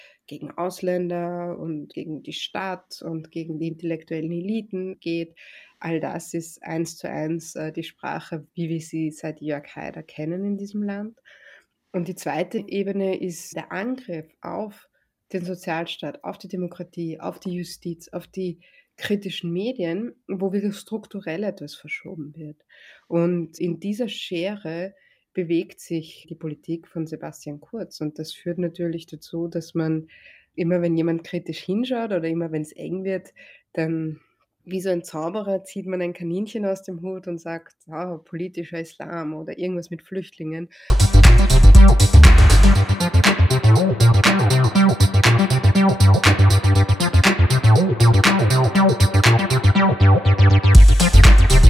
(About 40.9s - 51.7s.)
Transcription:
41.00 acid bass G2, open hi-hat, ride, tambourine
41.13 sub bass G1, acid bass G2, closed hi-hat, tambourine
41.25 acid bass A#2, kick, snare, clap, closed hi-hat, ride, tambourine
41.38 acid bass G3, closed hi-hat, tambourine
41.50 sub bass D1, acid bass C3, open hi-hat, ride, tambourine
41.63 sub bass F1, acid bass G2, kick, closed hi-hat, tambourine
41.75 acid bass G3, kick, closed hi-hat, tambourine
41.88 acid bass G2, closed hi-hat, tambourine
42.00 acid bass G2, open hi-hat, tambourine
42.13 sub bass D2, acid bass G2, snare, closed hi-hat, tambourine
42.25 acid bass G3, kick, snare, clap, closed hi-hat, ride, tambourine
42.38 acid bass G2, snare, closed hi-hat, ride, tambourine
42.50 sub bass G1, acid bass G2, snare, open hi-hat, ride, tambourine
42.63 acid bass G3, snare, closed hi-hat, ride, tambourine
42.75 acid bass G2, tambourine
42.88 acid bass G2, tambourine
43.00 acid bass F3, tambourine
43.13 acid bass F2, tambourine
43.25 acid bass G3, clap, tambourine
43.38 acid bass F2
43.50 acid bass C3, tambourine
43.63 acid bass A2, tambourine
43.75 acid bass G3, tambourine
43.88 acid bass G2
44.00 acid bass A#2, tambourine
44.13 acid bass G2, tambourine
44.25 acid bass G3, clap, tambourine
44.38 acid bass G2, tambourine
44.50 acid bass C3, tambourine
44.63 acid bass G2, tambourine
44.75 acid bass G3, tambourine
44.88 acid bass G2, tambourine
45.00 acid bass G2, tambourine
45.13 acid bass G2, tambourine
45.25 acid bass A#2, clap, tambourine
45.38 acid bass G3, tambourine
45.50 acid bass C3, tambourine
45.63 acid bass G2, tambourine
45.75 acid bass G3, tambourine
45.88 acid bass G2, tambourine
46.00 acid bass G2, tambourine
46.13 acid bass A#3, tambourine
46.25 acid bass G2, clap, tambourine
46.38 acid bass G2, tambourine
46.50 acid bass G2, tambourine
46.63 acid bass G2, tambourine
46.75 acid bass G2, tambourine
46.88 acid bass G2, tambourine
47.00 acid bass F3, tambourine
47.13 acid bass F2, tambourine
47.25 acid bass G3, clap, tambourine
47.38 acid bass F2
47.50 acid bass C3, tambourine
47.63 acid bass A2, tambourine
47.75 acid bass G3, tambourine
47.88 acid bass G2
48.00 acid bass A#2, tambourine
48.13 acid bass G2, tambourine
48.25 acid bass G3, clap, tambourine
48.38 acid bass G2, tambourine
48.50 acid bass C3, tambourine
48.63 acid bass G2, tambourine
48.75 acid bass G3, tambourine
48.88 acid bass G2, tambourine
49.00 acid bass G2, tambourine
49.13 acid bass G2, tambourine
49.25 acid bass A#2, clap, tambourine
49.38 acid bass G3, tambourine
49.50 acid bass C3, tambourine
49.63 acid bass G2, tambourine
49.75 acid bass G3
49.88 acid bass G2
50.00 acid bass G2
50.13 acid bass A#3
50.25 acid bass G2
50.38 acid bass G2
50.50 acid bass G2
50.63 acid bass G2
50.75 acid bass G2, kick, closed hi-hat, crash, ride, tambourine
50.88 acid bass G2, closed hi-hat, ride
51.00 acid bass F3, snare, open hi-hat, ride, tambourine
51.13 sub bass G1, acid bass F2, closed hi-hat, tambourine
51.25 acid bass G3, kick, snare, clap, closed hi-hat, ride, tambourine
51.38 acid bass F2, closed hi-hat
51.50 sub bass D1, acid bass C3, open hi-hat, ride, tambourine
51.63 sub bass F1, acid bass A2, kick, closed hi-hat, tambourine

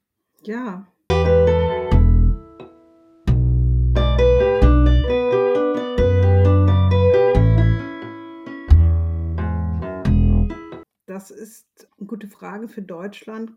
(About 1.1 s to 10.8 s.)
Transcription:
Already playing: upright bass E2, steel-string acoustic guitar C#4 G4 B4
1.24 steel-string acoustic guitar G#2 G4 B4
1.47 steel-string acoustic guitar A4
1.68 steel-string acoustic guitar F#2
1.91 upright bass E1, steel-string acoustic guitar E2 E4
2.60 steel-string acoustic guitar E2
3.27 upright bass B1, steel-string acoustic guitar E2
3.95 steel-string acoustic guitar G#2 D5
4.18 steel-string acoustic guitar B4
4.39 steel-string acoustic guitar A2 G4
4.62 upright bass B1, steel-string acoustic guitar B2 D4
4.86 steel-string acoustic guitar D5
5.08 steel-string acoustic guitar B3 B4
5.31 steel-string acoustic guitar B2 G4
5.55 steel-string acoustic guitar D4
5.74 steel-string acoustic guitar B3 D5
5.98 upright bass F#2, steel-string acoustic guitar B2 B4
6.22 steel-string acoustic guitar G4
6.45 steel-string acoustic guitar D4
6.67 steel-string acoustic guitar C#3 D5
6.91 steel-string acoustic guitar B4
7.11 steel-string acoustic guitar B2 G4
7.34 upright bass A1, steel-string acoustic guitar A2 C#4 E4
7.58 steel-string acoustic guitar E4
7.79 steel-string acoustic guitar C#4
8.02 steel-string acoustic guitar A2
8.46 steel-string acoustic guitar C#4
8.68 upright bass E2, steel-string acoustic guitar A2
9.38 steel-string acoustic guitar G#2
9.82 steel-string acoustic guitar F#2
10.05 upright bass E1, steel-string acoustic guitar E2 G#4
10.50 steel-string acoustic guitar E4
10.72 steel-string acoustic guitar E2

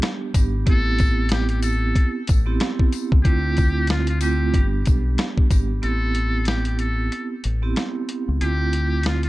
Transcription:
Already playing: vibraphone G3 B3 D4 G4
0.02 cross-stick, snare, closed hi-hat
0.34 fingered electric bass G#1, vibraphone G3 B3 D4 G4, kick, closed hi-hat, tambourine
0.66 fingered electric bass A1, vibraphone B3 C4 E4 G4, kick, closed hi-hat
0.71 muted trumpet A4
0.99 kick, closed hi-hat, tambourine
1.29 muted trumpet G4, cross-stick, snare, closed hi-hat
1.49 muted trumpet G4, closed hi-hat
1.63 muted trumpet A4, closed hi-hat, tambourine
1.96 kick, closed hi-hat
2.27 fingered electric bass A1, kick, closed hi-hat, tambourine
2.46 vibraphone B3 C4 E4 G4
2.60 cross-stick, snare, closed hi-hat
2.79 kick
2.93 closed hi-hat, tambourine
3.12 fingered electric bass C#2, kick
3.23 fingered electric bass D2, vibraphone A3 C4 E4 F4, muted trumpet G4, kick, closed hi-hat
3.57 kick, closed hi-hat, tambourine
3.87 muted trumpet F4, cross-stick, snare, closed hi-hat
4.07 muted trumpet F4, closed hi-hat
4.21 vibraphone A3 C4 E4 F4, muted trumpet G4, closed hi-hat, tambourine
4.54 fingered electric bass G1, vibraphone G3 B3 D4 G4, kick, closed hi-hat
4.86 fingered electric bass B1, kick, closed hi-hat, tambourine
5.18 cross-stick, snare, closed hi-hat
5.38 kick
5.50 fingered electric bass G#1, vibraphone G3 B3 D4 G4, kick, closed hi-hat, tambourine
5.82 fingered electric bass A1, vibraphone B3 C4 E4 G4, muted trumpet A4, closed hi-hat
6.15 closed hi-hat
6.45 muted trumpet G4, cross-stick, snare, closed hi-hat
6.65 muted trumpet G4, closed hi-hat
6.79 muted trumpet A4, closed hi-hat
7.12 closed hi-hat
7.44 fingered electric bass A1, closed hi-hat
7.62 vibraphone B3 C4 E4 G4
7.76 cross-stick, snare, closed hi-hat
8.09 closed hi-hat
8.28 fingered electric bass C#2
8.41 fingered electric bass D2, vibraphone A3 C4 E4 F4, muted trumpet G4, closed hi-hat
8.73 closed hi-hat
9.03 muted trumpet F4, cross-stick, snare, closed hi-hat
9.23 muted trumpet F4, closed hi-hat

